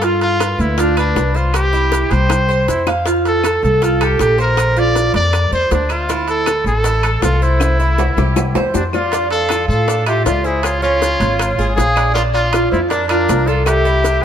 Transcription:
Already playing: upright bass G2
0.02 cuban tres F4, trumpet F4, high bongo, high timbale, maracas
0.21 trumpet F4, high bongo, high timbale, maracas
0.40 cuban tres B4, high bongo, high timbale, claves, maracas
0.59 upright bass D2, trumpet E4, high bongo, maracas
0.78 trumpet D4, cuban tres F4, high bongo, high timbale, maracas
0.97 trumpet D4, cuban tres B4, high timbale, claves, maracas
1.15 upright bass C2, high bongo, low bongo, high timbale, maracas
1.34 trumpet F4, cuban tres C5, high bongo, maracas
1.53 trumpet G4, high bongo, high timbale, claves, maracas
1.73 cuban tres E4, high bongo, maracas
1.92 high bongo, high timbale, maracas
2.11 upright bass C2, cuban tres G4, trumpet C5, high timbale, maracas
2.29 high bongo, high timbale, claves, maracas
2.49 cuban tres C5, maracas
2.68 upright bass F2, trumpet E4, low bongo, high timbale, maracas
2.87 cuban tres F5, low bongo, high timbale, claves, maracas
3.06 cuban tres F4, high bongo, high timbale, maracas
3.25 trumpet A4, high bongo, high timbale, maracas
3.43 cuban tres A4, high bongo, high timbale, claves, maracas
3.63 upright bass C2, trumpet A4, high bongo, maracas
3.82 cuban tres F4, high bongo, high timbale, maracas
4.01 trumpet G4, cuban tres A4, high timbale, claves, maracas
4.19 upright bass A#1, trumpet G4, high bongo, low bongo, high timbale, maracas
4.38 trumpet A#4, cuban tres C5, high bongo, maracas
4.57 high bongo, high timbale, claves, maracas
4.76 cuban tres F4, trumpet D5, high bongo, maracas
4.96 high bongo, high timbale, maracas
5.14 upright bass F2, cuban tres A#4, trumpet D5, high timbale, maracas
5.33 high bongo, high timbale, claves, maracas
5.51 upright bass E2, cuban tres C5, trumpet C5, high bongo, maracas
5.71 upright bass D2, trumpet D4, high bongo, low bongo, high timbale, low timbale, maracas
5.89 trumpet F4, cuban tres E5, high bongo, high timbale, claves, maracas
6.09 cuban tres E4, high bongo, high timbale, maracas
6.28 trumpet A4, high bongo, high timbale, maracas
6.46 cuban tres A4, high bongo, high timbale, claves, maracas
6.64 upright bass A1, trumpet A4, high bongo, maracas
6.84 cuban tres E4, high bongo, high timbale, maracas
7.03 cuban tres A4, high timbale, claves, maracas
7.22 upright bass C2, trumpet F4, high bongo, low bongo, high timbale, low timbale, maracas
7.42 trumpet E4, cuban tres C5, high bongo, maracas
7.60 high bongo, high timbale, claves, maracas
7.80 cuban tres E4, high bongo, maracas
7.98 high bongo, low timbale, maracas
8.17 upright bass C2, cuban tres G4, high bongo, low timbale, maracas
8.36 low bongo, low timbale, claves, maracas
8.55 upright bass E2, cuban tres C5, low bongo, low timbale, maracas
8.74 upright bass F2, trumpet D4, flute G4, low bongo, low timbale, maracas
8.93 trumpet F4, flute D5, cuban tres D5, low bongo, low timbale, claves, maracas
9.12 cuban tres D4, high bongo, high timbale, maracas
9.30 trumpet A4, flute F5, high bongo, high timbale, maracas
9.49 cuban tres F4, high bongo, high timbale, claves, maracas
9.68 upright bass A2, trumpet A4, flute F5, high bongo, maracas
9.88 cuban tres D4, high bongo, high timbale, maracas
10.06 cuban tres F4, trumpet G4, flute E5, high timbale, claves, maracas
10.25 upright bass C#2, trumpet F4, flute D5, high bongo, low bongo, high timbale, maracas
10.44 trumpet E4, cuban tres G#4, flute C5, high bongo, maracas
10.62 trumpet F4, flute C#5, high bongo, high timbale, claves, maracas
10.81 cuban tres C#4, trumpet F4, flute C#5, high bongo, maracas
11.02 high bongo, high timbale, maracas
11.20 upright bass G#1, cuban tres F4, high timbale, maracas
11.39 high bongo, high timbale, claves, maracas
11.58 upright bass G#1, cuban tres G#4, high bongo, maracas
11.75 upright bass A#1, trumpet G#4, flute F5, high bongo, low bongo, high timbale, low timbale, maracas
11.96 cuban tres D5, high bongo, high timbale, claves, maracas
12.13 cuban tres D4, trumpet F4, flute D5, high bongo, high timbale, maracas
12.32 trumpet F4, flute D5, high bongo, high timbale, maracas
12.53 cuban tres F4, high bongo, high timbale, claves, maracas
12.71 upright bass F2, trumpet E4, flute C5, high bongo, maracas
12.89 trumpet D4, cuban tres D4, flute A#4, high bongo, high timbale, maracas
13.08 trumpet D4, cuban tres F4, flute A#4, high timbale, claves, maracas
13.29 upright bass C2, high bongo, low bongo, high timbale, low timbale, maracas
13.46 trumpet F4, cuban tres A4, flute D5, high bongo, maracas
13.66 trumpet G4, flute E5, high bongo, high timbale, claves, maracas
13.85 cuban tres E4, high bongo, maracas
14.04 high bongo, high timbale, maracas

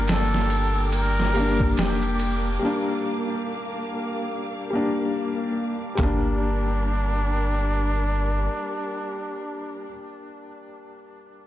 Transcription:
Already playing: sub bass G1, upright piano G3 A#3 D4, string section A#3 G5 D6, muted trumpet A#4
0.08 muted trumpet A4, snare, ride
0.34 snare
0.50 ride
0.92 muted trumpet A#4, ride
1.20 snare
1.34 upright piano G3 A#3, ride
1.39 upright piano D4
1.60 kick
1.77 sub bass F1, muted trumpet G4, snare, ride
2.02 ride
2.19 ride
2.59 upright piano G3 A#3, string section F5
2.65 upright piano D4
4.70 upright piano G3 A#3
4.75 upright piano D4
5.95 sub bass G1, upright piano G3 A#3, kick, clap, floor tom
5.99 string section G3 D4 A#4, muted trumpet D4, upright piano D4

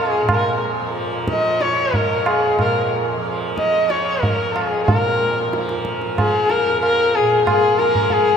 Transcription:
Already playing: tanpura F2 A#2 F3, sarangi G#4
0.22 tanpura A#2
0.29 sarangi A#4, tabla na, tabla ge
0.81 tanpura F3
1.28 sarangi D#5, tabla ke
1.40 tanpura F3
1.61 sarangi C#5, tabla te
1.94 sarangi A#4, tabla tin, tabla ge
1.99 tanpura F2
2.26 sarangi G#4, tabla na
2.58 tanpura A#2, sarangi A#4, tabla na, tabla ge
3.17 tanpura F3
3.57 sarangi D#5, tabla ke
3.74 tanpura F3
3.90 sarangi C#5, tabla te
4.21 sarangi A#4, tabla tin, tabla ge
4.31 tanpura F2
4.53 sarangi G#4, tabla na
4.84 sarangi A#4
4.88 tanpura A#2, tabla tin, tabla ge
5.47 tanpura F3
5.53 tabla te
5.69 tabla te
5.85 tabla ke
6.02 tabla te
6.06 tanpura F3
6.18 sarangi G#4, tabla na, tabla ge
6.50 sarangi A#4, tabla te
6.65 tanpura F2
6.82 sarangi A#4, tabla na
7.15 sarangi G#4
7.20 tanpura A#2
7.46 sarangi G#4, tabla na, tabla ge
7.76 tanpura F3, sarangi A#4, tabla te
7.95 tabla ge
8.10 sarangi G#4, tabla tin, tabla ge
8.33 tanpura F3

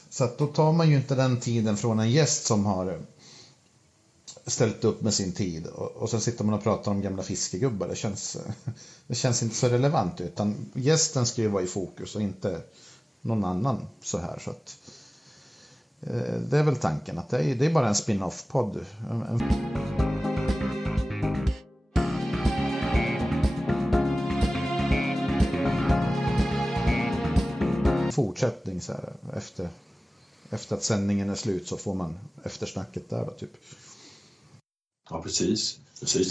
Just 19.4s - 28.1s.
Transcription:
Already playing: string section C#3 A#3 G#4, reed electric piano C#3 G#3 A#3 C4 F4
19.50 reed electric piano F4 A#4, kick, snare, tambourine, high conga
19.63 high conga
19.75 slap bass G1, reed electric piano G#4 C#5, open hi-hat
19.86 closed hi-hat
19.98 slap bass G#1, reed electric piano D#3 G#3 C4 G4, string section G#3 G4 C5, kick, closed hi-hat, muted conga
20.23 reed electric piano D#3 G#3 C4 G4, closed hi-hat, muted conga
20.36 slap bass G#1, closed hi-hat
20.48 kick, snare, tambourine, high conga
20.60 slap bass C2, closed hi-hat
20.72 closed hi-hat
20.85 slap bass G#1, closed hi-hat
20.97 kick, closed hi-hat, muted conga
21.10 slap bass G#2
21.22 slap bass G#1, reed electric piano D#3 G#3 C4 G4, closed hi-hat
21.34 slap bass C2, closed hi-hat
21.47 kick, crash
21.96 slap bass A#1, reed electric piano C#3 F3 G#3 A#3 F4, string section G#3 A#3 C#4 G4 G5, kick, crash, muted conga
22.08 closed hi-hat
22.21 closed hi-hat, muted conga
22.33 slap bass A#1, closed hi-hat
22.45 kick, snare, tambourine, high conga
22.57 slap bass C#2, closed hi-hat
22.69 closed hi-hat
22.82 slap bass A#1, closed hi-hat
22.94 slap bass A#2, reed electric piano C#3 F3 G#3 A#3 F4, kick, closed hi-hat, muted conga, low conga
23.06 closed hi-hat
23.19 closed hi-hat, low conga
23.31 slap bass D#2, closed hi-hat
23.43 kick, snare, tambourine, high conga
23.56 closed hi-hat, high conga
23.67 slap bass C2, reed electric piano C#3 F3 G#3 A#3 F4, open hi-hat
23.80 closed hi-hat
23.92 slap bass C#2, string section C#3 C4 F4 F5, reed electric piano C#3 F3 G#3 C4 F4, kick, closed hi-hat, muted conga
24.05 closed hi-hat
24.18 closed hi-hat, muted conga
24.30 slap bass C#2, closed hi-hat
24.41 kick, snare, tambourine, high conga
24.54 slap bass F2, closed hi-hat
24.66 closed hi-hat
24.79 slap bass C#2, closed hi-hat
24.91 reed electric piano C#3 F3 G#3 C4 D#4, slap bass C#3, kick, closed hi-hat, muted conga
24.98 reed electric piano F4
25.03 closed hi-hat
25.16 closed hi-hat
25.28 slap bass C#2, string section G#3 G#4, closed hi-hat
25.40 string section A#3 A#4, kick, snare, tambourine, high conga
25.49 string section C4 C5
25.53 slap bass F2, string section C#4 C#5, closed hi-hat, high conga
25.64 slap bass G#1, reed electric piano C#3 F3 G#3 C4 F4, string section D#4 D#5, open hi-hat
25.72 string section F4 F5
25.77 slap bass A1, string section G4 G5, closed hi-hat
25.88 slap bass A#1, reed electric piano C#3 F3 G#3 A#3 F4, string section G#3 A#3 G#4 G#5, kick, closed hi-hat, muted conga
26.02 closed hi-hat
26.15 closed hi-hat, muted conga
26.27 slap bass A#1, closed hi-hat
26.38 kick, snare, tambourine, high conga
26.51 slap bass C#2, closed hi-hat
26.63 closed hi-hat
26.75 slap bass A#1, closed hi-hat
26.86 slap bass A#2, reed electric piano C#3 F3 G#3 A#3 C4, kick, closed hi-hat, muted conga, low conga
26.99 closed hi-hat
27.12 closed hi-hat, muted conga, low conga
27.24 slap bass D#2, closed hi-hat
27.36 kick, snare, tambourine, high conga
27.49 closed hi-hat, high conga
27.60 slap bass C2, reed electric piano C#3 F3 G#3 A#3 F4, open hi-hat
27.72 closed hi-hat
27.85 slap bass C#2, reed electric piano C#3 F3 G#3 C4 F4, string section C#3 C4 F4 A#4 A#5, kick, closed hi-hat, muted conga
27.97 snare, closed hi-hat

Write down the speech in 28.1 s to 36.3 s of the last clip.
fortsättning så här efter, efter att sändningen är slut så får man eftersnacket där då typ. Ja, precis precis.